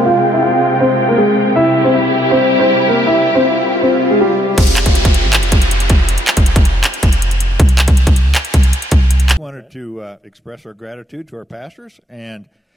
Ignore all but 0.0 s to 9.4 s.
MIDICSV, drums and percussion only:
0, 0, Header, 1, 2, 480
1, 0, Start_track
1, 0, Tempo, 377358
1, 62, Time_signature, 4, 2, 24, 8
1, 11919, End_track
2, 0, Start_track
2, 0, Title_t, "Drums"
2, 5822, Note_on_c, 9, 36, 107
2, 5822, Note_on_c, 9, 49, 95
2, 5823, Note_on_c, 9, 42, 81
2, 5939, Note_off_c, 9, 42, 0
2, 5939, Note_on_c, 9, 42, 55
2, 5949, Note_off_c, 9, 36, 0
2, 5949, Note_off_c, 9, 49, 0
2, 6062, Note_on_c, 9, 39, 97
2, 6064, Note_off_c, 9, 42, 0
2, 6064, Note_on_c, 9, 42, 62
2, 6180, Note_off_c, 9, 42, 0
2, 6180, Note_on_c, 9, 42, 85
2, 6182, Note_on_c, 9, 36, 88
2, 6189, Note_off_c, 9, 39, 0
2, 6300, Note_off_c, 9, 42, 0
2, 6300, Note_on_c, 9, 42, 74
2, 6309, Note_off_c, 9, 36, 0
2, 6423, Note_on_c, 9, 36, 96
2, 6424, Note_off_c, 9, 42, 0
2, 6424, Note_on_c, 9, 42, 63
2, 6543, Note_off_c, 9, 42, 0
2, 6543, Note_on_c, 9, 42, 64
2, 6551, Note_off_c, 9, 36, 0
2, 6670, Note_off_c, 9, 42, 0
2, 6781, Note_on_c, 9, 39, 119
2, 6781, Note_on_c, 9, 42, 76
2, 6905, Note_off_c, 9, 42, 0
2, 6905, Note_on_c, 9, 42, 58
2, 6908, Note_off_c, 9, 39, 0
2, 7021, Note_off_c, 9, 42, 0
2, 7021, Note_on_c, 9, 42, 91
2, 7022, Note_on_c, 9, 36, 94
2, 7144, Note_off_c, 9, 42, 0
2, 7144, Note_on_c, 9, 42, 60
2, 7149, Note_off_c, 9, 36, 0
2, 7266, Note_off_c, 9, 42, 0
2, 7266, Note_on_c, 9, 42, 82
2, 7382, Note_off_c, 9, 42, 0
2, 7382, Note_on_c, 9, 42, 55
2, 7499, Note_off_c, 9, 42, 0
2, 7499, Note_on_c, 9, 42, 75
2, 7502, Note_on_c, 9, 36, 93
2, 7626, Note_off_c, 9, 42, 0
2, 7629, Note_off_c, 9, 36, 0
2, 7742, Note_on_c, 9, 42, 85
2, 7858, Note_off_c, 9, 42, 0
2, 7858, Note_on_c, 9, 42, 57
2, 7982, Note_on_c, 9, 39, 98
2, 7983, Note_off_c, 9, 42, 0
2, 7983, Note_on_c, 9, 42, 62
2, 8100, Note_off_c, 9, 42, 0
2, 8100, Note_on_c, 9, 42, 85
2, 8102, Note_on_c, 9, 36, 90
2, 8109, Note_off_c, 9, 39, 0
2, 8220, Note_off_c, 9, 42, 0
2, 8220, Note_on_c, 9, 42, 73
2, 8229, Note_off_c, 9, 36, 0
2, 8343, Note_on_c, 9, 36, 96
2, 8344, Note_off_c, 9, 42, 0
2, 8344, Note_on_c, 9, 42, 64
2, 8462, Note_off_c, 9, 42, 0
2, 8462, Note_on_c, 9, 42, 62
2, 8470, Note_off_c, 9, 36, 0
2, 8590, Note_off_c, 9, 42, 0
2, 8700, Note_on_c, 9, 39, 122
2, 8700, Note_on_c, 9, 42, 75
2, 8824, Note_off_c, 9, 42, 0
2, 8824, Note_on_c, 9, 42, 60
2, 8827, Note_off_c, 9, 39, 0
2, 8940, Note_off_c, 9, 42, 0
2, 8940, Note_on_c, 9, 42, 91
2, 8941, Note_on_c, 9, 36, 94
2, 9063, Note_off_c, 9, 42, 0
2, 9063, Note_on_c, 9, 42, 61
2, 9068, Note_off_c, 9, 36, 0
2, 9186, Note_off_c, 9, 42, 0
2, 9186, Note_on_c, 9, 42, 80
2, 9302, Note_off_c, 9, 42, 0
2, 9302, Note_on_c, 9, 42, 51
2, 9419, Note_off_c, 9, 42, 0
2, 9419, Note_on_c, 9, 42, 76
2, 9546, Note_off_c, 9, 42, 0
2, 9661, Note_on_c, 9, 36, 109
2, 9662, Note_on_c, 9, 42, 86
2, 9778, Note_off_c, 9, 42, 0
2, 9778, Note_on_c, 9, 42, 55
2, 9789, Note_off_c, 9, 36, 0
2, 9902, Note_on_c, 9, 39, 100
2, 9903, Note_off_c, 9, 42, 0
2, 9903, Note_on_c, 9, 42, 62
2, 10019, Note_off_c, 9, 42, 0
2, 10019, Note_on_c, 9, 42, 82
2, 10022, Note_on_c, 9, 36, 88
2, 10029, Note_off_c, 9, 39, 0
2, 10140, Note_off_c, 9, 42, 0
2, 10140, Note_on_c, 9, 42, 76
2, 10149, Note_off_c, 9, 36, 0
2, 10263, Note_on_c, 9, 36, 96
2, 10264, Note_off_c, 9, 42, 0
2, 10264, Note_on_c, 9, 42, 63
2, 10383, Note_off_c, 9, 42, 0
2, 10383, Note_on_c, 9, 42, 64
2, 10390, Note_off_c, 9, 36, 0
2, 10510, Note_off_c, 9, 42, 0
2, 10620, Note_on_c, 9, 39, 118
2, 10620, Note_on_c, 9, 42, 75
2, 10744, Note_off_c, 9, 42, 0
2, 10744, Note_on_c, 9, 42, 57
2, 10747, Note_off_c, 9, 39, 0
2, 10860, Note_off_c, 9, 42, 0
2, 10860, Note_on_c, 9, 42, 89
2, 10861, Note_on_c, 9, 36, 95
2, 10983, Note_off_c, 9, 42, 0
2, 10983, Note_on_c, 9, 42, 61
2, 10988, Note_off_c, 9, 36, 0
2, 11106, Note_off_c, 9, 42, 0
2, 11106, Note_on_c, 9, 42, 80
2, 11222, Note_off_c, 9, 42, 0
2, 11222, Note_on_c, 9, 42, 54
2, 11339, Note_off_c, 9, 42, 0
2, 11339, Note_on_c, 9, 42, 76
2, 11342, Note_on_c, 9, 36, 90
2, 11467, Note_off_c, 9, 42, 0
2, 11469, Note_off_c, 9, 36, 0
2, 11583, Note_on_c, 9, 42, 84
2, 11699, Note_off_c, 9, 42, 0
2, 11699, Note_on_c, 9, 42, 55
2, 11822, Note_on_c, 9, 39, 95
2, 11824, Note_off_c, 9, 42, 0
2, 11824, Note_on_c, 9, 42, 61
2, 11919, Note_off_c, 9, 39, 0
2, 11919, Note_off_c, 9, 42, 0
2, 11919, End_track
0, 0, End_of_file